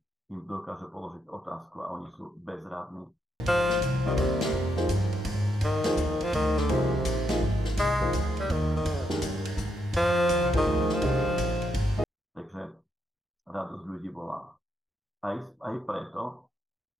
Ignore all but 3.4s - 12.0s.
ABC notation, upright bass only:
X:1
M:3/4
L:1/8
Q:"Swing" 1/4=167
K:Fdor
V:1 name="Upright bass" clef=bass
A,,,2 C,,2 E,,2 | F,,2 G,,2 A,,2 | F,,2 E,, z D,,2 | C,,2 B,,,2 A,,,2 |
C,,2 D,,2 E,,2 | F,,2 G,,2 A,,2 | F,,2 (3E,, C,, A,,, D,,2 | C,, z B,,,2 A,,, z |]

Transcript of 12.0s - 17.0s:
Takže radosť ľudí bola. Aj, aj preto,